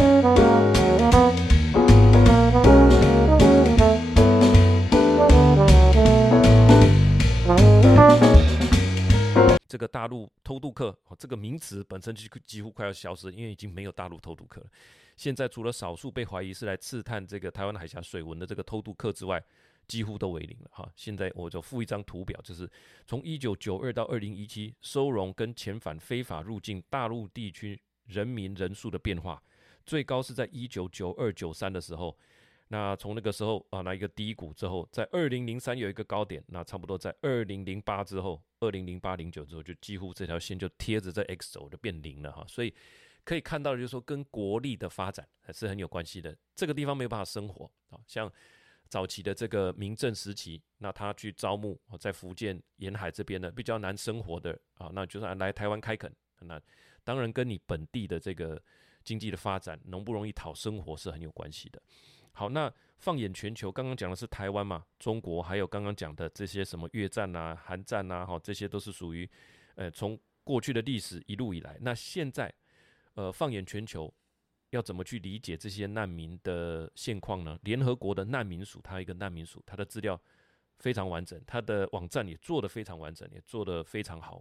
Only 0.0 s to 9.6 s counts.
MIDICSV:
0, 0, Header, 1, 6, 480
1, 0, Start_track
1, 0, Tempo, 380228
1, 456, Time_signature, 3, 2, 24, 8
1, 12087, End_track
2, 0, Start_track
2, 0, Title_t, "Grand piano"
2, 0, Program_c, 0, 0
2, 451, Note_on_c, 0, 56, 67
2, 454, Note_on_c, 0, 61, 60
2, 459, Note_on_c, 0, 66, 62
2, 470, Note_on_c, 0, 70, 77
2, 1187, Note_off_c, 0, 56, 0
2, 1189, Note_off_c, 0, 61, 0
2, 1191, Note_off_c, 0, 66, 0
2, 1196, Note_off_c, 0, 70, 0
2, 2198, Note_on_c, 0, 54, 64
2, 2207, Note_on_c, 0, 59, 63
2, 2214, Note_on_c, 0, 65, 58
2, 2217, Note_on_c, 0, 68, 76
2, 2653, Note_off_c, 0, 54, 0
2, 2657, Note_off_c, 0, 59, 0
2, 2661, Note_off_c, 0, 65, 0
2, 2662, Note_off_c, 0, 68, 0
2, 2686, Note_on_c, 0, 59, 63
2, 2696, Note_on_c, 0, 65, 60
2, 2701, Note_on_c, 0, 70, 65
2, 2707, Note_on_c, 0, 73, 72
2, 2835, Note_off_c, 0, 59, 0
2, 2840, Note_off_c, 0, 65, 0
2, 2843, Note_off_c, 0, 70, 0
2, 2845, Note_off_c, 0, 73, 0
2, 3335, Note_on_c, 0, 56, 71
2, 3335, Note_on_c, 0, 61, 70
2, 3346, Note_on_c, 0, 66, 64
2, 3352, Note_on_c, 0, 70, 84
2, 4068, Note_off_c, 0, 56, 0
2, 4068, Note_off_c, 0, 61, 0
2, 4074, Note_off_c, 0, 66, 0
2, 4076, Note_off_c, 0, 70, 0
2, 4290, Note_on_c, 0, 56, 57
2, 4300, Note_on_c, 0, 61, 55
2, 4303, Note_on_c, 0, 66, 58
2, 4312, Note_on_c, 0, 70, 59
2, 4577, Note_off_c, 0, 56, 0
2, 4582, Note_off_c, 0, 61, 0
2, 4583, Note_off_c, 0, 66, 0
2, 4588, Note_off_c, 0, 70, 0
2, 5256, Note_on_c, 0, 59, 68
2, 5262, Note_on_c, 0, 64, 57
2, 5267, Note_on_c, 0, 69, 55
2, 5274, Note_on_c, 0, 73, 68
2, 5988, Note_off_c, 0, 59, 0
2, 5991, Note_off_c, 0, 64, 0
2, 5994, Note_off_c, 0, 69, 0
2, 5997, Note_off_c, 0, 73, 0
2, 6207, Note_on_c, 0, 57, 62
2, 6216, Note_on_c, 0, 62, 57
2, 6220, Note_on_c, 0, 67, 58
2, 6229, Note_on_c, 0, 71, 71
2, 6944, Note_off_c, 0, 57, 0
2, 6948, Note_off_c, 0, 62, 0
2, 6951, Note_off_c, 0, 67, 0
2, 6955, Note_off_c, 0, 71, 0
2, 7963, Note_on_c, 0, 59, 68
2, 7964, Note_on_c, 0, 64, 66
2, 7967, Note_on_c, 0, 69, 61
2, 7983, Note_on_c, 0, 73, 70
2, 8415, Note_off_c, 0, 59, 0
2, 8416, Note_off_c, 0, 64, 0
2, 8417, Note_off_c, 0, 69, 0
2, 8425, Note_off_c, 0, 73, 0
2, 8444, Note_on_c, 0, 57, 67
2, 8447, Note_on_c, 0, 62, 69
2, 8451, Note_on_c, 0, 67, 66
2, 8458, Note_on_c, 0, 71, 70
2, 8594, Note_off_c, 0, 57, 0
2, 8595, Note_off_c, 0, 62, 0
2, 8597, Note_off_c, 0, 67, 0
2, 8600, Note_off_c, 0, 71, 0
2, 9887, Note_on_c, 0, 60, 68
2, 9891, Note_on_c, 0, 65, 62
2, 9897, Note_on_c, 0, 70, 57
2, 9906, Note_on_c, 0, 74, 64
2, 10036, Note_off_c, 0, 60, 0
2, 10038, Note_off_c, 0, 65, 0
2, 10041, Note_off_c, 0, 70, 0
2, 10045, Note_off_c, 0, 74, 0
2, 10360, Note_on_c, 0, 58, 73
2, 10364, Note_on_c, 0, 63, 70
2, 10366, Note_on_c, 0, 68, 74
2, 10374, Note_on_c, 0, 73, 89
2, 10513, Note_off_c, 0, 58, 0
2, 10515, Note_off_c, 0, 63, 0
2, 10516, Note_off_c, 0, 68, 0
2, 10520, Note_off_c, 0, 73, 0
2, 11530, Note_on_c, 0, 70, 61
2, 11809, Note_off_c, 0, 70, 0
2, 11811, Note_on_c, 0, 54, 81
2, 11813, Note_on_c, 0, 60, 72
2, 11816, Note_on_c, 0, 65, 74
2, 11820, Note_on_c, 0, 72, 81
2, 11828, Note_on_c, 0, 70, 85
2, 11959, Note_off_c, 0, 54, 0
2, 11961, Note_off_c, 0, 60, 0
2, 11962, Note_off_c, 0, 65, 0
2, 11968, Note_off_c, 0, 70, 0
2, 11976, Note_off_c, 0, 72, 0
2, 11999, Note_on_c, 0, 73, 79
2, 12087, Note_off_c, 0, 73, 0
2, 12087, End_track
3, 0, Start_track
3, 0, Title_t, "Trombone"
3, 0, Program_c, 1, 57
3, 0, Note_on_c, 1, 61, 83
3, 278, Note_off_c, 1, 61, 0
3, 286, Note_on_c, 1, 59, 80
3, 470, Note_on_c, 1, 58, 78
3, 489, Note_off_c, 1, 59, 0
3, 780, Note_off_c, 1, 58, 0
3, 789, Note_on_c, 1, 51, 50
3, 941, Note_on_c, 1, 54, 75
3, 960, Note_off_c, 1, 51, 0
3, 1244, Note_on_c, 1, 58, 86
3, 1263, Note_off_c, 1, 54, 0
3, 1411, Note_off_c, 1, 58, 0
3, 1427, Note_on_c, 1, 59, 81
3, 1613, Note_off_c, 1, 59, 0
3, 2865, Note_on_c, 1, 58, 91
3, 3155, Note_off_c, 1, 58, 0
3, 3177, Note_on_c, 1, 59, 85
3, 3347, Note_on_c, 1, 61, 89
3, 3366, Note_off_c, 1, 59, 0
3, 3654, Note_off_c, 1, 61, 0
3, 3662, Note_on_c, 1, 54, 65
3, 3826, Note_on_c, 1, 58, 75
3, 3845, Note_off_c, 1, 54, 0
3, 4128, Note_off_c, 1, 58, 0
3, 4136, Note_on_c, 1, 63, 92
3, 4310, Note_on_c, 1, 61, 81
3, 4329, Note_off_c, 1, 63, 0
3, 4625, Note_on_c, 1, 58, 76
3, 4644, Note_off_c, 1, 61, 0
3, 4769, Note_off_c, 1, 58, 0
3, 4776, Note_on_c, 1, 57, 84
3, 4966, Note_off_c, 1, 57, 0
3, 6534, Note_on_c, 1, 62, 86
3, 6711, Note_on_c, 1, 59, 77
3, 6730, Note_off_c, 1, 62, 0
3, 7014, Note_off_c, 1, 59, 0
3, 7021, Note_on_c, 1, 55, 82
3, 7201, Note_on_c, 1, 54, 83
3, 7220, Note_off_c, 1, 55, 0
3, 7495, Note_off_c, 1, 54, 0
3, 7502, Note_on_c, 1, 57, 86
3, 7943, Note_off_c, 1, 57, 0
3, 9422, Note_on_c, 1, 53, 96
3, 9594, Note_on_c, 1, 56, 79
3, 9613, Note_off_c, 1, 53, 0
3, 9881, Note_on_c, 1, 60, 86
3, 9900, Note_off_c, 1, 56, 0
3, 10049, Note_off_c, 1, 60, 0
3, 10066, Note_on_c, 1, 62, 100
3, 10253, Note_off_c, 1, 62, 0
3, 12087, End_track
4, 0, Start_track
4, 0, Title_t, "Upright bass"
4, 0, Program_c, 2, 32
4, 0, Note_on_c, 2, 42, 80
4, 442, Note_off_c, 2, 42, 0
4, 469, Note_on_c, 2, 44, 74
4, 928, Note_off_c, 2, 44, 0
4, 942, Note_on_c, 2, 39, 90
4, 1404, Note_off_c, 2, 39, 0
4, 1416, Note_on_c, 2, 41, 90
4, 1881, Note_off_c, 2, 41, 0
4, 1896, Note_on_c, 2, 39, 78
4, 2191, Note_off_c, 2, 39, 0
4, 2383, Note_on_c, 2, 32, 93
4, 2844, Note_off_c, 2, 32, 0
4, 2853, Note_on_c, 2, 34, 88
4, 3319, Note_off_c, 2, 34, 0
4, 3328, Note_on_c, 2, 35, 77
4, 3792, Note_off_c, 2, 35, 0
4, 3799, Note_on_c, 2, 37, 87
4, 4271, Note_off_c, 2, 37, 0
4, 4284, Note_on_c, 2, 39, 85
4, 4754, Note_off_c, 2, 39, 0
4, 4763, Note_on_c, 2, 40, 77
4, 5233, Note_off_c, 2, 40, 0
4, 5252, Note_on_c, 2, 43, 87
4, 5718, Note_off_c, 2, 43, 0
4, 5725, Note_on_c, 2, 42, 79
4, 6194, Note_off_c, 2, 42, 0
4, 6212, Note_on_c, 2, 40, 73
4, 6674, Note_off_c, 2, 40, 0
4, 6682, Note_on_c, 2, 38, 89
4, 7153, Note_off_c, 2, 38, 0
4, 7170, Note_on_c, 2, 37, 87
4, 7630, Note_off_c, 2, 37, 0
4, 7638, Note_on_c, 2, 35, 81
4, 8111, Note_off_c, 2, 35, 0
4, 8130, Note_on_c, 2, 33, 93
4, 8594, Note_off_c, 2, 33, 0
4, 8602, Note_on_c, 2, 31, 86
4, 9073, Note_off_c, 2, 31, 0
4, 9084, Note_on_c, 2, 34, 77
4, 9555, Note_off_c, 2, 34, 0
4, 9570, Note_on_c, 2, 32, 97
4, 10038, Note_off_c, 2, 32, 0
4, 10045, Note_on_c, 2, 34, 91
4, 10516, Note_off_c, 2, 34, 0
4, 10521, Note_on_c, 2, 39, 77
4, 10994, Note_off_c, 2, 39, 0
4, 11003, Note_on_c, 2, 42, 93
4, 11471, Note_off_c, 2, 42, 0
4, 11478, Note_on_c, 2, 44, 75
4, 11954, Note_off_c, 2, 44, 0
4, 11960, Note_on_c, 2, 39, 78
4, 12087, Note_off_c, 2, 39, 0
4, 12087, End_track
5, 0, Start_track
5, 0, Title_t, "Muted upright bass strokes"
5, 2223, Note_on_c, 9, 29, 39
5, 2349, Note_off_c, 9, 29, 0
5, 12087, End_track
6, 0, Start_track
6, 0, Title_t, "Drums"
6, 457, Note_on_c, 9, 51, 59
6, 583, Note_off_c, 9, 51, 0
6, 938, Note_on_c, 9, 44, 63
6, 938, Note_on_c, 9, 51, 61
6, 1064, Note_off_c, 9, 44, 0
6, 1064, Note_off_c, 9, 51, 0
6, 1246, Note_on_c, 9, 51, 47
6, 1373, Note_off_c, 9, 51, 0
6, 1408, Note_on_c, 9, 44, 58
6, 1408, Note_on_c, 9, 51, 65
6, 1534, Note_off_c, 9, 44, 0
6, 1534, Note_off_c, 9, 51, 0
6, 1731, Note_on_c, 9, 51, 47
6, 1857, Note_off_c, 9, 51, 0
6, 1891, Note_on_c, 9, 51, 60
6, 2018, Note_off_c, 9, 51, 0
6, 2373, Note_on_c, 9, 44, 58
6, 2373, Note_on_c, 9, 51, 65
6, 2499, Note_off_c, 9, 44, 0
6, 2499, Note_off_c, 9, 51, 0
6, 2690, Note_on_c, 9, 51, 46
6, 2816, Note_off_c, 9, 51, 0
6, 2850, Note_on_c, 9, 51, 69
6, 2976, Note_off_c, 9, 51, 0
6, 3332, Note_on_c, 9, 51, 63
6, 3458, Note_off_c, 9, 51, 0
6, 3655, Note_on_c, 9, 38, 47
6, 3781, Note_off_c, 9, 38, 0
6, 3815, Note_on_c, 9, 51, 62
6, 3942, Note_off_c, 9, 51, 0
6, 4287, Note_on_c, 9, 44, 55
6, 4287, Note_on_c, 9, 51, 70
6, 4413, Note_off_c, 9, 44, 0
6, 4413, Note_off_c, 9, 51, 0
6, 4615, Note_on_c, 9, 51, 49
6, 4741, Note_off_c, 9, 51, 0
6, 4777, Note_on_c, 9, 51, 62
6, 4903, Note_off_c, 9, 51, 0
6, 5257, Note_on_c, 9, 44, 47
6, 5257, Note_on_c, 9, 51, 64
6, 5384, Note_off_c, 9, 44, 0
6, 5384, Note_off_c, 9, 51, 0
6, 5568, Note_on_c, 9, 51, 46
6, 5573, Note_on_c, 9, 38, 49
6, 5694, Note_off_c, 9, 51, 0
6, 5699, Note_off_c, 9, 38, 0
6, 5736, Note_on_c, 9, 51, 71
6, 5862, Note_off_c, 9, 51, 0
6, 6211, Note_on_c, 9, 51, 63
6, 6337, Note_off_c, 9, 51, 0
6, 6683, Note_on_c, 9, 51, 68
6, 6809, Note_off_c, 9, 51, 0
6, 7169, Note_on_c, 9, 44, 65
6, 7169, Note_on_c, 9, 51, 80
6, 7296, Note_off_c, 9, 44, 0
6, 7296, Note_off_c, 9, 51, 0
6, 7483, Note_on_c, 9, 51, 49
6, 7609, Note_off_c, 9, 51, 0
6, 7646, Note_on_c, 9, 51, 67
6, 7772, Note_off_c, 9, 51, 0
6, 8124, Note_on_c, 9, 44, 55
6, 8124, Note_on_c, 9, 51, 71
6, 8250, Note_off_c, 9, 44, 0
6, 8250, Note_off_c, 9, 51, 0
6, 8441, Note_on_c, 9, 51, 50
6, 8446, Note_on_c, 9, 38, 55
6, 8567, Note_off_c, 9, 51, 0
6, 8572, Note_off_c, 9, 38, 0
6, 8602, Note_on_c, 9, 51, 65
6, 8728, Note_off_c, 9, 51, 0
6, 9088, Note_on_c, 9, 51, 68
6, 9215, Note_off_c, 9, 51, 0
6, 9561, Note_on_c, 9, 44, 58
6, 9561, Note_on_c, 9, 51, 71
6, 9687, Note_off_c, 9, 44, 0
6, 9687, Note_off_c, 9, 51, 0
6, 9878, Note_on_c, 9, 51, 52
6, 10004, Note_off_c, 9, 51, 0
6, 10204, Note_on_c, 9, 38, 63
6, 10331, Note_off_c, 9, 38, 0
6, 10372, Note_on_c, 9, 38, 89
6, 10499, Note_off_c, 9, 38, 0
6, 10527, Note_on_c, 9, 36, 73
6, 10530, Note_on_c, 9, 49, 69
6, 10653, Note_off_c, 9, 36, 0
6, 10657, Note_off_c, 9, 49, 0
6, 10692, Note_on_c, 9, 38, 27
6, 10819, Note_off_c, 9, 38, 0
6, 10858, Note_on_c, 9, 38, 43
6, 10985, Note_off_c, 9, 38, 0
6, 11014, Note_on_c, 9, 44, 66
6, 11014, Note_on_c, 9, 51, 77
6, 11141, Note_off_c, 9, 44, 0
6, 11141, Note_off_c, 9, 51, 0
6, 11324, Note_on_c, 9, 51, 48
6, 11450, Note_off_c, 9, 51, 0
6, 11487, Note_on_c, 9, 51, 66
6, 11613, Note_off_c, 9, 51, 0
6, 11976, Note_on_c, 9, 51, 59
6, 12087, Note_off_c, 9, 51, 0
6, 12087, End_track
0, 0, End_of_file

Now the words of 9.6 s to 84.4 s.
这个大陆偷渡客，这个名词本身就几乎快要消失，因为已经没有大陆偷渡客了。现在除了少数被怀疑是来刺探这个台湾海峡水文的这个偷渡客之外，几乎都为零了。哈，现在我就附一张图表，就是从一九九二到二零一七收容跟遣返非法入境大陆地区人民人数的变化，最高是在一九九二九三的时候。那从那个时候啊，那一个低谷之后，在二零零三有一个高点，那差不多在二零零八之后，二零零八零九之后，就几乎这条线就贴着在 X 轴就变零了哈。所以可以看到，就是说跟国力的发展还是很有关系的。这个地方没有办法生活啊，像早期的这个明郑时期，那他去招募在福建沿海这边的比较难生活的啊，那就是来台湾开垦，那当然跟你本地的这个经济的发展，容不容易讨生活是很有关系的。好，那放眼全球，刚刚讲的是台湾嘛，中国还有刚刚讲的这些什么越战啊、韩战啊，哈，这些都是属于，呃，从过去的历史一路以来。那现在，呃，放眼全球，要怎么去理解这些难民的现况呢？联合国的难民署，它一个难民署，它的资料非常完整，它的网站也做得非常完整，也做得非常好。